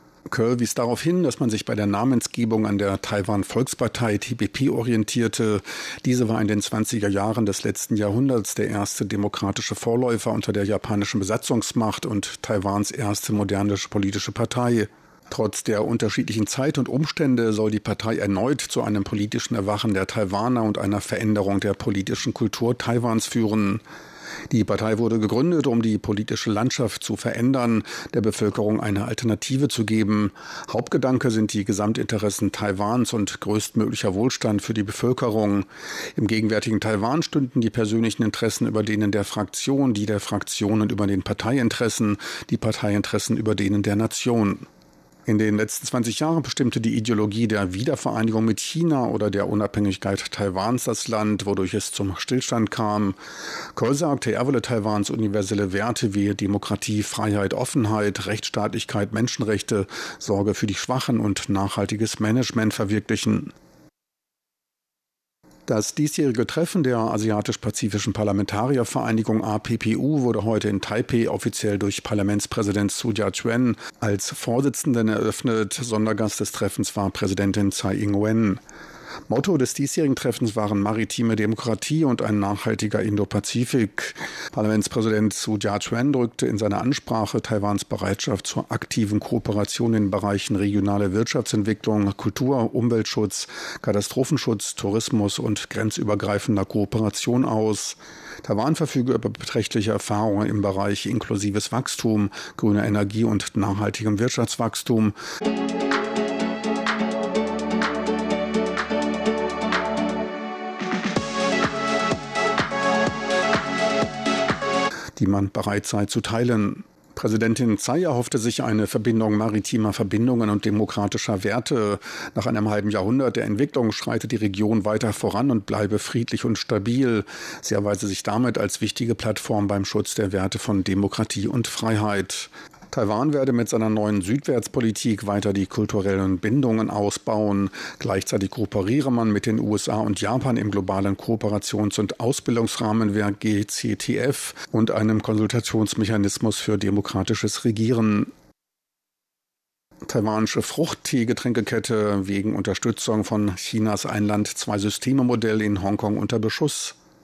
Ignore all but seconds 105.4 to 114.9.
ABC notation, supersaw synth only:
X:1
M:4/4
L:1/16
Q:1/4=126
K:F#m
V:1 name="Supersaw synth"
[F,A,CGc]3 [F,A,CGe]4 [F,A,CGe] z2 [F,A,CGe] z2 [F,A,CGc]3 | [F,A,DAd]3 [F,A,DAe]4 [F,A,DAe] z2 [F,A,DAe] z2 [F,A,DAd]3 | [F,A,DAd]3 [F,A,DAe]4 [F,A,DAe] z8 | [F,A,CGc]3 [F,A,CGe]4 [F,A,CGe] z2 [F,A,CGe] z2 [F,A,CGc]3 |
[F,A,Cc]3 [F,A,CGe]4 [F,A,CGe] z2 [F,A,CGe] z2 [F,A,CGc]3 |]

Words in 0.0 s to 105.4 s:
Ke wies darauf hin, dass man sich bei der Namensgebung an der Taiwan-Volkspartei TPP orientierte. Diese war in den 20er Jahren des letzten Jahrhunderts der erste demokratische Vorläufer unter der japanischen Besatzungsmacht und Taiwans erste moderne politische Partei. Trotz der unterschiedlichen Zeit und Umstände soll die Partei erneut zu einem politischen Erwachen der Taiwaner und einer Veränderung der politischen Kultur Taiwans führen. Die Partei wurde gegründet, um die politische Landschaft zu verändern, der Bevölkerung eine Alternative zu geben. Hauptgedanke sind die Gesamtinteressen Taiwans und größtmöglicher Wohlstand für die Bevölkerung. Im gegenwärtigen Taiwan stünden die persönlichen Interessen über denen der Fraktion, die der Fraktionen über den Parteiinteressen, die Parteiinteressen über denen der Nation. In den letzten 20 Jahren bestimmte die Ideologie der Wiedervereinigung mit China oder der Unabhängigkeit Taiwans das Land, wodurch es zum Stillstand kam. Kohl sagte, er wolle Taiwans universelle Werte wie Demokratie, Freiheit, Offenheit, Rechtsstaatlichkeit, Menschenrechte, Sorge für die Schwachen und nachhaltiges Management verwirklichen. Das diesjährige Treffen der Asiatisch-Pazifischen Parlamentariervereinigung APPU wurde heute in Taipei offiziell durch Parlamentspräsident Su Jia-chuen als Vorsitzenden eröffnet. Sondergast des Treffens war Präsidentin Tsai Ing-wen. Motto des diesjährigen Treffens waren maritime Demokratie und ein nachhaltiger Indo-Pazifik. Parlamentspräsident Su Jia-chuen drückte in seiner Ansprache Taiwans Bereitschaft zur aktiven Kooperation in Bereichen regionale Wirtschaftsentwicklung, Kultur, Umweltschutz, Katastrophenschutz, Tourismus und grenzübergreifender Kooperation aus. Taiwan verfüge über beträchtliche Erfahrungen im Bereich inklusives Wachstum, grüner Energie und nachhaltigem Wirtschaftswachstum,